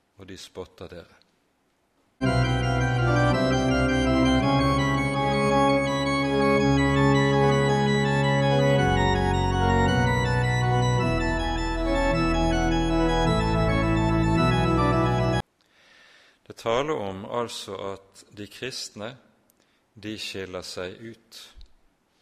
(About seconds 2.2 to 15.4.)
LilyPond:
<<
  \new Staff \with { instrumentName = "Pipe organ" } { \time 4/4 \key c \major \tempo 4 = 110 \tuplet 3/2 { f''8 g''8 f''8 g''8 f'8 g''8 e''8 g''8 f''8 g''8 e'8 g''8 } | \key a \major \tuplet 3/2 { gis''8 cis'''8 b''8 cis'''8 gis'8 cis'''8 gis''8 cis'''8 b''8 cis'''8 gis'8 cis'''8 } | \tuplet 3/2 { gis''8 b''8 a''8 b''8 gis'8 b''8 gis''8 b''8 a''8 b''8 gis'8 b''8 } | \tuplet 3/2 { fis''8 ais''8 gis''8 ais''8 fis'8 ais''8 fis''8 b''8 a''8 b''8 fis'8 b''8 } |
\tuplet 3/2 { e''8 a''8 gis''8 a''8 e'8 a''8 e''8 gis''8 fis''8 gis''8 e'8 gis''8 } | e''16 a''16 e'16 cis''16 e'16 a''16 e'16 a''16 e''16 gis''16 e'16 d''16 e'16 gis''16 e'16 gis''16 | }
  \new Staff \with { instrumentName = "Pipe organ" } { \clef bass \time 4/4 \key c \major << { b,4. d'8 c4. c'8 | \key a \major cis4. gis8 cis'8 r4 gis8 | cis4. b8 gis8 r4 b8 | fis,4. ais8 b,4. b8 |
e,4. cis'8 e,4. b8 | a,8. cis'16 r4 b,8. d'16 r4 | } \\ { b,,2 c,2 | cis,1 | cis,1 | fis,,2 b,,2 |
e,,2 e,,2 | a,,2 b,,2 | } >> }
>>